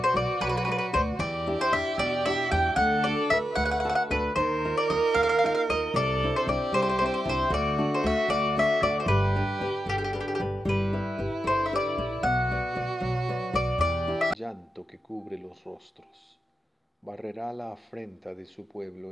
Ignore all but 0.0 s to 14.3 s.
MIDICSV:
0, 0, Header, 1, 5, 480
1, 0, Start_track
1, 0, Key_signature, 1, "major"
1, 0, Tempo, 528634
1, 1086, Time_signature, 6, 3, 24, 8
1, 4924, Tempo, 522648
1, 13109, End_track
2, 0, Start_track
2, 0, Title_t, "Mandolin"
2, 0, Program_c, 0, 25
2, 34, Note_on_c, 0, 72, 79
2, 134, Note_off_c, 0, 72, 0
2, 150, Note_on_c, 0, 74, 76
2, 371, Note_off_c, 0, 74, 0
2, 374, Note_on_c, 0, 71, 90
2, 438, Note_off_c, 0, 71, 0
2, 448, Note_on_c, 0, 71, 67
2, 511, Note_off_c, 0, 71, 0
2, 521, Note_on_c, 0, 71, 68
2, 577, Note_off_c, 0, 71, 0
2, 588, Note_on_c, 0, 71, 55
2, 639, Note_off_c, 0, 71, 0
2, 650, Note_on_c, 0, 71, 66
2, 701, Note_off_c, 0, 71, 0
2, 712, Note_on_c, 0, 71, 60
2, 775, Note_off_c, 0, 71, 0
2, 851, Note_on_c, 0, 72, 82
2, 914, Note_off_c, 0, 72, 0
2, 1087, Note_on_c, 0, 74, 85
2, 1431, Note_off_c, 0, 74, 0
2, 1463, Note_on_c, 0, 72, 88
2, 1567, Note_off_c, 0, 72, 0
2, 1571, Note_on_c, 0, 76, 81
2, 1785, Note_off_c, 0, 76, 0
2, 1810, Note_on_c, 0, 74, 97
2, 2048, Note_on_c, 0, 76, 88
2, 2068, Note_off_c, 0, 74, 0
2, 2280, Note_off_c, 0, 76, 0
2, 2283, Note_on_c, 0, 79, 81
2, 2500, Note_off_c, 0, 79, 0
2, 2507, Note_on_c, 0, 78, 90
2, 2758, Note_on_c, 0, 74, 79
2, 2778, Note_off_c, 0, 78, 0
2, 2982, Note_off_c, 0, 74, 0
2, 2998, Note_on_c, 0, 76, 84
2, 3062, Note_off_c, 0, 76, 0
2, 3228, Note_on_c, 0, 78, 85
2, 3301, Note_off_c, 0, 78, 0
2, 3319, Note_on_c, 0, 78, 67
2, 3362, Note_off_c, 0, 78, 0
2, 3372, Note_on_c, 0, 78, 68
2, 3439, Note_off_c, 0, 78, 0
2, 3450, Note_on_c, 0, 78, 54
2, 3518, Note_off_c, 0, 78, 0
2, 3536, Note_on_c, 0, 78, 69
2, 3579, Note_off_c, 0, 78, 0
2, 3590, Note_on_c, 0, 78, 63
2, 3652, Note_off_c, 0, 78, 0
2, 3732, Note_on_c, 0, 71, 74
2, 3947, Note_off_c, 0, 71, 0
2, 3956, Note_on_c, 0, 72, 79
2, 4333, Note_off_c, 0, 72, 0
2, 4336, Note_on_c, 0, 74, 79
2, 4444, Note_off_c, 0, 74, 0
2, 4449, Note_on_c, 0, 75, 68
2, 4666, Note_off_c, 0, 75, 0
2, 4671, Note_on_c, 0, 77, 88
2, 4739, Note_off_c, 0, 77, 0
2, 4750, Note_on_c, 0, 77, 67
2, 4794, Note_off_c, 0, 77, 0
2, 4805, Note_on_c, 0, 77, 74
2, 4879, Note_off_c, 0, 77, 0
2, 4890, Note_on_c, 0, 77, 57
2, 4945, Note_off_c, 0, 77, 0
2, 4956, Note_on_c, 0, 77, 68
2, 5024, Note_off_c, 0, 77, 0
2, 5038, Note_on_c, 0, 77, 67
2, 5098, Note_off_c, 0, 77, 0
2, 5177, Note_on_c, 0, 75, 85
2, 5391, Note_off_c, 0, 75, 0
2, 5418, Note_on_c, 0, 74, 89
2, 5758, Note_off_c, 0, 74, 0
2, 5788, Note_on_c, 0, 72, 65
2, 5890, Note_off_c, 0, 72, 0
2, 5902, Note_on_c, 0, 74, 71
2, 6132, Note_off_c, 0, 74, 0
2, 6136, Note_on_c, 0, 72, 89
2, 6197, Note_off_c, 0, 72, 0
2, 6275, Note_on_c, 0, 72, 59
2, 6339, Note_off_c, 0, 72, 0
2, 6360, Note_on_c, 0, 72, 62
2, 6414, Note_off_c, 0, 72, 0
2, 6424, Note_on_c, 0, 72, 61
2, 6477, Note_off_c, 0, 72, 0
2, 6500, Note_on_c, 0, 72, 57
2, 6548, Note_off_c, 0, 72, 0
2, 6642, Note_on_c, 0, 72, 81
2, 6841, Note_off_c, 0, 72, 0
2, 6867, Note_on_c, 0, 74, 83
2, 7198, Note_off_c, 0, 74, 0
2, 7241, Note_on_c, 0, 72, 65
2, 7333, Note_off_c, 0, 72, 0
2, 7350, Note_on_c, 0, 76, 72
2, 7551, Note_off_c, 0, 76, 0
2, 7565, Note_on_c, 0, 74, 94
2, 7797, Note_off_c, 0, 74, 0
2, 7834, Note_on_c, 0, 76, 77
2, 8037, Note_off_c, 0, 76, 0
2, 8053, Note_on_c, 0, 74, 77
2, 8204, Note_off_c, 0, 74, 0
2, 8208, Note_on_c, 0, 72, 61
2, 8270, Note_off_c, 0, 72, 0
2, 8283, Note_on_c, 0, 71, 82
2, 8965, Note_off_c, 0, 71, 0
2, 9030, Note_on_c, 0, 67, 70
2, 9082, Note_off_c, 0, 67, 0
2, 9110, Note_on_c, 0, 67, 51
2, 9157, Note_off_c, 0, 67, 0
2, 9168, Note_on_c, 0, 67, 55
2, 9224, Note_off_c, 0, 67, 0
2, 9248, Note_on_c, 0, 67, 45
2, 9298, Note_off_c, 0, 67, 0
2, 9316, Note_on_c, 0, 67, 53
2, 9363, Note_off_c, 0, 67, 0
2, 9384, Note_on_c, 0, 67, 42
2, 9430, Note_off_c, 0, 67, 0
2, 9449, Note_on_c, 0, 67, 53
2, 9495, Note_off_c, 0, 67, 0
2, 9761, Note_on_c, 0, 71, 63
2, 10434, Note_off_c, 0, 71, 0
2, 10480, Note_on_c, 0, 72, 70
2, 10645, Note_off_c, 0, 72, 0
2, 10649, Note_on_c, 0, 76, 51
2, 10714, Note_off_c, 0, 76, 0
2, 10740, Note_on_c, 0, 74, 77
2, 11178, Note_on_c, 0, 78, 79
2, 11202, Note_off_c, 0, 74, 0
2, 12343, Note_off_c, 0, 78, 0
2, 12393, Note_on_c, 0, 74, 79
2, 12600, Note_off_c, 0, 74, 0
2, 12625, Note_on_c, 0, 74, 91
2, 12994, Note_on_c, 0, 76, 78
2, 12997, Note_off_c, 0, 74, 0
2, 13093, Note_off_c, 0, 76, 0
2, 13109, End_track
3, 0, Start_track
3, 0, Title_t, "Violin"
3, 0, Program_c, 1, 40
3, 0, Note_on_c, 1, 66, 84
3, 1085, Note_on_c, 1, 67, 88
3, 1099, Note_off_c, 1, 66, 0
3, 2514, Note_on_c, 1, 69, 99
3, 2528, Note_off_c, 1, 67, 0
3, 3015, Note_on_c, 1, 71, 88
3, 3029, Note_off_c, 1, 69, 0
3, 3734, Note_off_c, 1, 71, 0
3, 3955, Note_on_c, 1, 70, 113
3, 5407, Note_on_c, 1, 69, 95
3, 5420, Note_off_c, 1, 70, 0
3, 5895, Note_on_c, 1, 67, 98
3, 5909, Note_off_c, 1, 69, 0
3, 6835, Note_on_c, 1, 66, 87
3, 6849, Note_off_c, 1, 67, 0
3, 8285, Note_on_c, 1, 67, 84
3, 8299, Note_off_c, 1, 66, 0
3, 9497, Note_off_c, 1, 67, 0
3, 9726, Note_on_c, 1, 64, 71
3, 11182, Note_on_c, 1, 66, 94
3, 11196, Note_off_c, 1, 64, 0
3, 12610, Note_on_c, 1, 67, 84
3, 12623, Note_off_c, 1, 66, 0
3, 13109, Note_off_c, 1, 67, 0
3, 13109, End_track
4, 0, Start_track
4, 0, Title_t, "Nylon-string guitar"
4, 0, Program_c, 2, 24
4, 0, Note_on_c, 2, 66, 39
4, 0, Note_on_c, 2, 71, 35
4, 0, Note_on_c, 2, 74, 43
4, 123, Note_off_c, 2, 66, 0
4, 128, Note_off_c, 2, 71, 0
4, 132, Note_off_c, 2, 74, 0
4, 134, Note_on_c, 2, 66, 49
4, 139, Note_on_c, 2, 71, 42
4, 142, Note_on_c, 2, 74, 50
4, 366, Note_on_c, 2, 54, 56
4, 526, Note_off_c, 2, 66, 0
4, 529, Note_off_c, 2, 71, 0
4, 531, Note_off_c, 2, 74, 0
4, 611, Note_on_c, 2, 66, 53
4, 616, Note_on_c, 2, 71, 46
4, 621, Note_on_c, 2, 74, 49
4, 834, Note_off_c, 2, 66, 0
4, 836, Note_off_c, 2, 71, 0
4, 841, Note_off_c, 2, 54, 0
4, 844, Note_off_c, 2, 74, 0
4, 845, Note_on_c, 2, 66, 52
4, 848, Note_on_c, 2, 71, 50
4, 855, Note_on_c, 2, 74, 59
4, 1034, Note_off_c, 2, 66, 0
4, 1035, Note_off_c, 2, 71, 0
4, 1040, Note_off_c, 2, 74, 0
4, 1081, Note_on_c, 2, 52, 64
4, 1332, Note_on_c, 2, 62, 45
4, 1337, Note_on_c, 2, 64, 41
4, 1340, Note_on_c, 2, 67, 50
4, 1555, Note_off_c, 2, 52, 0
4, 1558, Note_off_c, 2, 62, 0
4, 1564, Note_off_c, 2, 64, 0
4, 1565, Note_off_c, 2, 67, 0
4, 1569, Note_on_c, 2, 62, 54
4, 1575, Note_on_c, 2, 67, 50
4, 1577, Note_on_c, 2, 64, 45
4, 1801, Note_on_c, 2, 47, 58
4, 1958, Note_off_c, 2, 62, 0
4, 1962, Note_off_c, 2, 64, 0
4, 1963, Note_off_c, 2, 67, 0
4, 2053, Note_on_c, 2, 62, 44
4, 2057, Note_on_c, 2, 64, 45
4, 2065, Note_on_c, 2, 67, 50
4, 2272, Note_off_c, 2, 47, 0
4, 2272, Note_off_c, 2, 62, 0
4, 2277, Note_off_c, 2, 64, 0
4, 2283, Note_on_c, 2, 62, 43
4, 2286, Note_off_c, 2, 67, 0
4, 2288, Note_on_c, 2, 64, 43
4, 2297, Note_on_c, 2, 67, 47
4, 2470, Note_off_c, 2, 62, 0
4, 2473, Note_off_c, 2, 64, 0
4, 2478, Note_off_c, 2, 67, 0
4, 2524, Note_on_c, 2, 50, 66
4, 2781, Note_on_c, 2, 62, 46
4, 2784, Note_on_c, 2, 66, 40
4, 2787, Note_on_c, 2, 69, 49
4, 2996, Note_off_c, 2, 50, 0
4, 2998, Note_off_c, 2, 62, 0
4, 3003, Note_off_c, 2, 69, 0
4, 3004, Note_off_c, 2, 66, 0
4, 3009, Note_on_c, 2, 62, 40
4, 3013, Note_on_c, 2, 66, 38
4, 3015, Note_on_c, 2, 69, 49
4, 3238, Note_on_c, 2, 57, 49
4, 3401, Note_off_c, 2, 62, 0
4, 3403, Note_off_c, 2, 69, 0
4, 3404, Note_off_c, 2, 66, 0
4, 3489, Note_on_c, 2, 62, 47
4, 3494, Note_on_c, 2, 66, 40
4, 3496, Note_on_c, 2, 69, 43
4, 3714, Note_off_c, 2, 57, 0
4, 3715, Note_off_c, 2, 62, 0
4, 3717, Note_off_c, 2, 66, 0
4, 3719, Note_off_c, 2, 69, 0
4, 3726, Note_on_c, 2, 62, 47
4, 3730, Note_on_c, 2, 66, 38
4, 3730, Note_on_c, 2, 69, 50
4, 3914, Note_off_c, 2, 62, 0
4, 3915, Note_off_c, 2, 66, 0
4, 3916, Note_off_c, 2, 69, 0
4, 3963, Note_on_c, 2, 51, 62
4, 4219, Note_on_c, 2, 63, 40
4, 4225, Note_on_c, 2, 65, 38
4, 4225, Note_on_c, 2, 70, 44
4, 4438, Note_off_c, 2, 51, 0
4, 4445, Note_off_c, 2, 63, 0
4, 4453, Note_off_c, 2, 65, 0
4, 4454, Note_off_c, 2, 70, 0
4, 4456, Note_on_c, 2, 63, 40
4, 4463, Note_on_c, 2, 65, 42
4, 4467, Note_on_c, 2, 70, 46
4, 4688, Note_on_c, 2, 58, 53
4, 4845, Note_off_c, 2, 63, 0
4, 4850, Note_off_c, 2, 65, 0
4, 4851, Note_off_c, 2, 70, 0
4, 4937, Note_on_c, 2, 63, 49
4, 4943, Note_on_c, 2, 65, 43
4, 4948, Note_on_c, 2, 70, 55
4, 5161, Note_off_c, 2, 58, 0
4, 5164, Note_off_c, 2, 63, 0
4, 5169, Note_off_c, 2, 65, 0
4, 5169, Note_off_c, 2, 70, 0
4, 5175, Note_on_c, 2, 63, 45
4, 5179, Note_on_c, 2, 65, 38
4, 5183, Note_on_c, 2, 70, 51
4, 5360, Note_off_c, 2, 63, 0
4, 5363, Note_off_c, 2, 65, 0
4, 5363, Note_off_c, 2, 70, 0
4, 5403, Note_on_c, 2, 48, 63
4, 5665, Note_on_c, 2, 60, 47
4, 5669, Note_on_c, 2, 62, 37
4, 5676, Note_on_c, 2, 64, 44
4, 5877, Note_off_c, 2, 48, 0
4, 5880, Note_off_c, 2, 60, 0
4, 5884, Note_off_c, 2, 62, 0
4, 5886, Note_off_c, 2, 64, 0
4, 5891, Note_on_c, 2, 60, 48
4, 5894, Note_on_c, 2, 62, 41
4, 5899, Note_on_c, 2, 64, 56
4, 6121, Note_on_c, 2, 55, 49
4, 6281, Note_off_c, 2, 60, 0
4, 6283, Note_off_c, 2, 62, 0
4, 6285, Note_off_c, 2, 64, 0
4, 6382, Note_on_c, 2, 60, 43
4, 6387, Note_on_c, 2, 62, 47
4, 6390, Note_on_c, 2, 64, 50
4, 6587, Note_off_c, 2, 60, 0
4, 6590, Note_off_c, 2, 62, 0
4, 6594, Note_off_c, 2, 55, 0
4, 6595, Note_off_c, 2, 64, 0
4, 6597, Note_on_c, 2, 60, 44
4, 6604, Note_on_c, 2, 62, 40
4, 6606, Note_on_c, 2, 64, 51
4, 6787, Note_off_c, 2, 60, 0
4, 6788, Note_off_c, 2, 62, 0
4, 6791, Note_off_c, 2, 64, 0
4, 6834, Note_on_c, 2, 50, 72
4, 7089, Note_on_c, 2, 57, 38
4, 7093, Note_on_c, 2, 62, 44
4, 7097, Note_on_c, 2, 66, 46
4, 7307, Note_off_c, 2, 50, 0
4, 7311, Note_off_c, 2, 57, 0
4, 7311, Note_off_c, 2, 62, 0
4, 7315, Note_off_c, 2, 66, 0
4, 7321, Note_on_c, 2, 57, 51
4, 7324, Note_on_c, 2, 62, 38
4, 7326, Note_on_c, 2, 66, 58
4, 7540, Note_off_c, 2, 57, 0
4, 7551, Note_on_c, 2, 57, 54
4, 7711, Note_off_c, 2, 62, 0
4, 7713, Note_off_c, 2, 66, 0
4, 7800, Note_off_c, 2, 57, 0
4, 7811, Note_on_c, 2, 57, 49
4, 7820, Note_on_c, 2, 62, 44
4, 7823, Note_on_c, 2, 66, 60
4, 8037, Note_off_c, 2, 57, 0
4, 8039, Note_off_c, 2, 62, 0
4, 8043, Note_off_c, 2, 66, 0
4, 8048, Note_on_c, 2, 57, 44
4, 8051, Note_on_c, 2, 62, 43
4, 8054, Note_on_c, 2, 66, 58
4, 8230, Note_off_c, 2, 57, 0
4, 8231, Note_off_c, 2, 62, 0
4, 8233, Note_off_c, 2, 66, 0
4, 8283, Note_on_c, 2, 55, 68
4, 8537, Note_on_c, 2, 62, 40
4, 8540, Note_on_c, 2, 67, 40
4, 8546, Note_on_c, 2, 71, 49
4, 8753, Note_off_c, 2, 55, 0
4, 8758, Note_off_c, 2, 62, 0
4, 8761, Note_off_c, 2, 67, 0
4, 8765, Note_off_c, 2, 71, 0
4, 8769, Note_on_c, 2, 62, 42
4, 8772, Note_on_c, 2, 67, 45
4, 8776, Note_on_c, 2, 71, 51
4, 9003, Note_on_c, 2, 50, 52
4, 9161, Note_off_c, 2, 62, 0
4, 9163, Note_off_c, 2, 67, 0
4, 9166, Note_off_c, 2, 71, 0
4, 9261, Note_on_c, 2, 62, 43
4, 9266, Note_on_c, 2, 71, 48
4, 9267, Note_on_c, 2, 67, 43
4, 9479, Note_off_c, 2, 50, 0
4, 9481, Note_off_c, 2, 62, 0
4, 9486, Note_off_c, 2, 67, 0
4, 9491, Note_off_c, 2, 71, 0
4, 9492, Note_on_c, 2, 62, 43
4, 9497, Note_on_c, 2, 67, 37
4, 9502, Note_on_c, 2, 71, 47
4, 9679, Note_off_c, 2, 62, 0
4, 9681, Note_off_c, 2, 67, 0
4, 9684, Note_off_c, 2, 71, 0
4, 9727, Note_on_c, 2, 55, 61
4, 9982, Note_on_c, 2, 64, 39
4, 9985, Note_on_c, 2, 67, 33
4, 9989, Note_on_c, 2, 71, 44
4, 10205, Note_off_c, 2, 55, 0
4, 10205, Note_off_c, 2, 64, 0
4, 10212, Note_off_c, 2, 67, 0
4, 10216, Note_off_c, 2, 71, 0
4, 10216, Note_on_c, 2, 64, 41
4, 10223, Note_on_c, 2, 67, 35
4, 10227, Note_on_c, 2, 71, 50
4, 10449, Note_on_c, 2, 50, 49
4, 10611, Note_off_c, 2, 64, 0
4, 10615, Note_off_c, 2, 67, 0
4, 10617, Note_off_c, 2, 71, 0
4, 10716, Note_on_c, 2, 64, 39
4, 10716, Note_on_c, 2, 71, 45
4, 10718, Note_on_c, 2, 67, 36
4, 10927, Note_off_c, 2, 50, 0
4, 10937, Note_off_c, 2, 64, 0
4, 10939, Note_off_c, 2, 67, 0
4, 10942, Note_off_c, 2, 71, 0
4, 10948, Note_on_c, 2, 64, 44
4, 10950, Note_on_c, 2, 67, 37
4, 10953, Note_on_c, 2, 71, 41
4, 11131, Note_off_c, 2, 64, 0
4, 11132, Note_off_c, 2, 67, 0
4, 11134, Note_off_c, 2, 71, 0
4, 11178, Note_on_c, 2, 59, 60
4, 11433, Note_on_c, 2, 66, 38
4, 11437, Note_on_c, 2, 71, 41
4, 11442, Note_on_c, 2, 74, 46
4, 11644, Note_off_c, 2, 66, 0
4, 11648, Note_off_c, 2, 59, 0
4, 11651, Note_off_c, 2, 71, 0
4, 11653, Note_off_c, 2, 74, 0
4, 11655, Note_on_c, 2, 66, 43
4, 11660, Note_on_c, 2, 71, 39
4, 11668, Note_on_c, 2, 74, 48
4, 11886, Note_on_c, 2, 54, 51
4, 12047, Note_off_c, 2, 66, 0
4, 12051, Note_off_c, 2, 71, 0
4, 12052, Note_off_c, 2, 74, 0
4, 12144, Note_on_c, 2, 66, 43
4, 12149, Note_on_c, 2, 71, 38
4, 12154, Note_on_c, 2, 74, 48
4, 12360, Note_off_c, 2, 54, 0
4, 12360, Note_off_c, 2, 66, 0
4, 12365, Note_off_c, 2, 71, 0
4, 12368, Note_off_c, 2, 74, 0
4, 12371, Note_on_c, 2, 66, 44
4, 12376, Note_on_c, 2, 71, 39
4, 12380, Note_on_c, 2, 74, 53
4, 12558, Note_off_c, 2, 66, 0
4, 12561, Note_off_c, 2, 71, 0
4, 12562, Note_off_c, 2, 74, 0
4, 12607, Note_on_c, 2, 52, 57
4, 12869, Note_on_c, 2, 62, 39
4, 12873, Note_on_c, 2, 67, 40
4, 12875, Note_on_c, 2, 64, 35
4, 13078, Note_off_c, 2, 52, 0
4, 13080, Note_off_c, 2, 62, 0
4, 13082, Note_off_c, 2, 64, 0
4, 13086, Note_off_c, 2, 67, 0
4, 13109, End_track
5, 0, Start_track
5, 0, Title_t, "Upright bass"
5, 0, Program_c, 3, 32
5, 127, Note_on_c, 3, 35, 72
5, 205, Note_off_c, 3, 35, 0
5, 371, Note_on_c, 3, 35, 74
5, 687, Note_off_c, 3, 35, 0
5, 858, Note_on_c, 3, 38, 90
5, 1007, Note_off_c, 3, 38, 0
5, 1081, Note_on_c, 3, 40, 102
5, 1398, Note_off_c, 3, 40, 0
5, 1565, Note_on_c, 3, 40, 79
5, 1642, Note_off_c, 3, 40, 0
5, 1797, Note_on_c, 3, 40, 82
5, 2114, Note_off_c, 3, 40, 0
5, 2287, Note_on_c, 3, 40, 84
5, 2437, Note_off_c, 3, 40, 0
5, 2510, Note_on_c, 3, 38, 94
5, 2831, Note_off_c, 3, 38, 0
5, 3005, Note_on_c, 3, 38, 62
5, 3081, Note_off_c, 3, 38, 0
5, 3236, Note_on_c, 3, 38, 70
5, 3556, Note_off_c, 3, 38, 0
5, 3727, Note_on_c, 3, 38, 78
5, 3879, Note_off_c, 3, 38, 0
5, 3959, Note_on_c, 3, 39, 87
5, 4279, Note_off_c, 3, 39, 0
5, 4451, Note_on_c, 3, 39, 73
5, 4527, Note_off_c, 3, 39, 0
5, 4679, Note_on_c, 3, 39, 73
5, 4998, Note_off_c, 3, 39, 0
5, 5174, Note_on_c, 3, 39, 74
5, 5325, Note_off_c, 3, 39, 0
5, 5398, Note_on_c, 3, 36, 97
5, 5717, Note_off_c, 3, 36, 0
5, 5884, Note_on_c, 3, 36, 80
5, 5962, Note_off_c, 3, 36, 0
5, 6117, Note_on_c, 3, 36, 69
5, 6435, Note_off_c, 3, 36, 0
5, 6608, Note_on_c, 3, 36, 86
5, 6758, Note_off_c, 3, 36, 0
5, 6834, Note_on_c, 3, 38, 96
5, 7151, Note_off_c, 3, 38, 0
5, 7327, Note_on_c, 3, 38, 71
5, 7400, Note_off_c, 3, 38, 0
5, 7552, Note_on_c, 3, 38, 78
5, 7868, Note_off_c, 3, 38, 0
5, 8042, Note_on_c, 3, 38, 80
5, 8192, Note_off_c, 3, 38, 0
5, 8265, Note_on_c, 3, 31, 104
5, 8586, Note_off_c, 3, 31, 0
5, 8764, Note_on_c, 3, 31, 65
5, 8839, Note_off_c, 3, 31, 0
5, 8997, Note_on_c, 3, 31, 78
5, 9318, Note_off_c, 3, 31, 0
5, 9493, Note_on_c, 3, 31, 82
5, 9644, Note_off_c, 3, 31, 0
5, 9728, Note_on_c, 3, 31, 89
5, 10047, Note_off_c, 3, 31, 0
5, 10216, Note_on_c, 3, 31, 65
5, 10293, Note_off_c, 3, 31, 0
5, 10453, Note_on_c, 3, 31, 63
5, 10772, Note_off_c, 3, 31, 0
5, 10942, Note_on_c, 3, 34, 76
5, 11093, Note_off_c, 3, 34, 0
5, 11176, Note_on_c, 3, 35, 85
5, 11491, Note_off_c, 3, 35, 0
5, 11668, Note_on_c, 3, 35, 66
5, 11741, Note_off_c, 3, 35, 0
5, 11897, Note_on_c, 3, 35, 66
5, 12211, Note_off_c, 3, 35, 0
5, 12374, Note_on_c, 3, 35, 79
5, 12525, Note_off_c, 3, 35, 0
5, 12601, Note_on_c, 3, 40, 95
5, 12918, Note_off_c, 3, 40, 0
5, 13109, End_track
0, 0, End_of_file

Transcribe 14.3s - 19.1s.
llanto que cubre los rostros, barrerá la afrenta de su pueblo